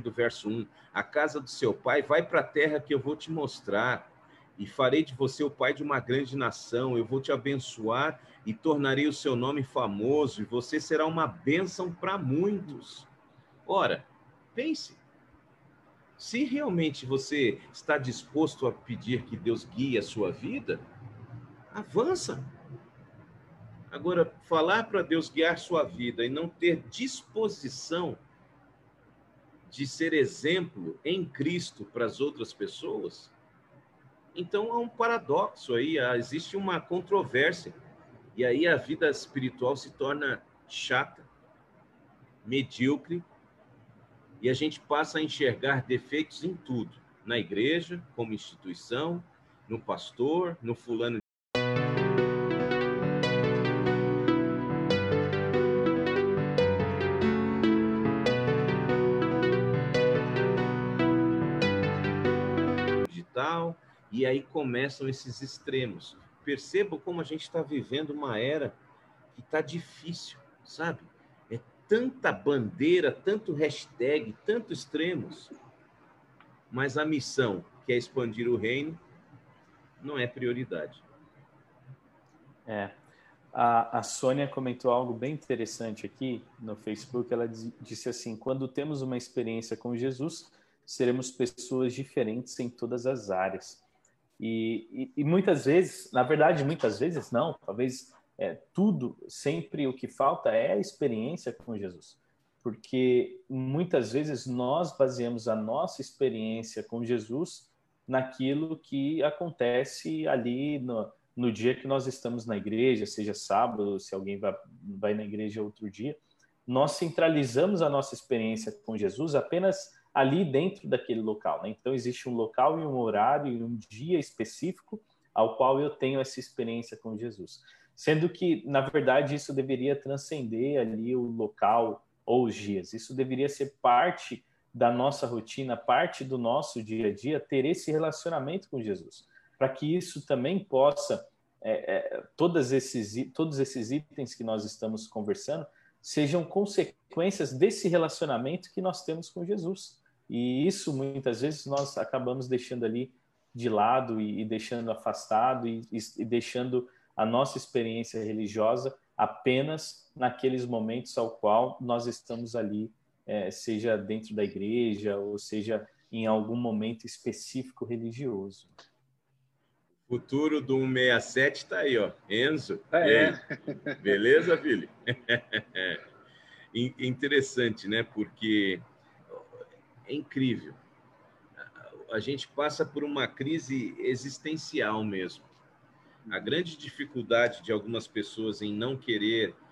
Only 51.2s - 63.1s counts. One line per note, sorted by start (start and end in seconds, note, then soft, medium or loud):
51.55 52.60 B2 medium
51.55 54.87 B2 medium
51.55 54.87 F#3 medium
51.55 56.55 D4 medium
51.55 51.72 B4 loud
51.55 56.55 B4 medium
51.76 52.81 D3 medium
51.76 51.93 A4 medium
51.96 53.02 F#3 medium
51.96 52.14 G4 medium
52.18 52.58 B3 medium
52.18 52.48 F#4 medium
52.50 52.68 E4 medium
52.60 53.65 B3 medium
52.71 52.79 F#4 medium
52.81 52.98 G4 medium
53.02 53.41 D3 medium
53.23 54.28 B2 medium
53.23 53.40 B4 loud
53.43 54.48 D3 medium
53.43 53.61 A4 medium
53.64 54.70 F#3 medium
53.64 53.82 G4 medium
53.86 54.26 B3 loud
53.86 54.26 F#4 medium
54.28 54.91 B3 medium
54.28 54.87 E4 medium
54.70 54.91 D3 medium
54.90 55.96 G2 medium
54.90 56.57 G2 medium
54.90 56.57 G3 medium
54.90 55.08 B4 loud
55.11 56.16 D3 medium
55.11 55.29 A4 medium
55.32 56.37 G3 medium
55.32 55.50 G4 medium
55.53 55.95 B3 medium
55.53 55.84 F#4 medium
55.86 56.03 E4 medium
55.96 56.59 B3 medium
56.06 56.15 F#4 medium
56.16 56.34 G4 medium
56.37 56.58 D3 medium
56.58 58.25 F#2 medium
56.58 57.64 F#2 medium
56.58 61.58 F#3 medium
56.58 58.25 C#4 medium
56.58 58.25 A4 medium
56.58 56.76 B4 loud
56.80 57.85 C#3 medium
56.80 56.97 A4 medium
57.00 58.05 F#3 medium
57.00 57.18 G4 medium
57.21 57.62 A3 loud
57.21 57.61 F#4 medium
57.63 58.26 A3 medium
57.63 58.23 E4 loud
58.05 58.26 C#3 medium
58.26 59.31 B2 medium
58.26 61.59 B2 medium
58.26 61.59 D4 medium
58.26 58.44 B4 loud
58.26 63.05 B4 medium
58.47 59.52 D3 medium
58.47 58.65 A4 medium
58.68 59.73 F#3 medium
58.68 58.86 G4 medium
58.89 59.30 B3 medium
58.89 59.19 F#4 medium
59.22 59.39 E4 medium
59.31 60.36 B3 medium
59.43 59.51 F#4 medium
59.52 59.70 G4 medium
59.74 60.13 D3 medium
59.94 60.99 B2 medium
59.94 60.12 B4 loud
60.14 61.20 D3 medium
60.14 60.33 A4 medium
60.36 61.41 F#3 medium
60.36 60.53 G4 medium
60.57 60.98 B3 medium
60.57 60.97 F#4 medium
60.99 61.62 B3 medium
60.99 61.58 E4 medium
61.41 61.62 D3 medium
61.62 62.67 G2 medium
61.62 63.05 G2 medium
61.62 63.05 G3 medium
61.62 63.05 D4 medium
61.62 61.79 B4 loud
61.82 62.88 D3 medium
61.82 62.00 A4 medium
62.04 63.05 G3 medium
62.04 62.21 G4 medium
62.25 62.66 B3 loud
62.25 62.55 F#4 medium
62.57 62.75 E4 medium
62.68 63.05 B3 medium
62.78 62.86 F#4 medium
62.88 63.05 G4 medium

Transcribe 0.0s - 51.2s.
do verso 1, a casa do seu pai, vai para a terra que eu vou te mostrar, e farei de você o pai de uma grande nação, eu vou te abençoar e tornarei o seu nome famoso, e você será uma bênção para muitos. Ora, pense, Se realmente você está disposto a pedir que Deus guie a sua vida, avança. Agora, falar para Deus guiar sua vida e não ter disposição de ser exemplo em Cristo para as outras pessoas, então há um paradoxo aí, existe uma controvérsia. E aí a vida espiritual se torna chata, medíocre, e a gente passa a enxergar defeitos em tudo, na igreja, como instituição, no pastor, no fulano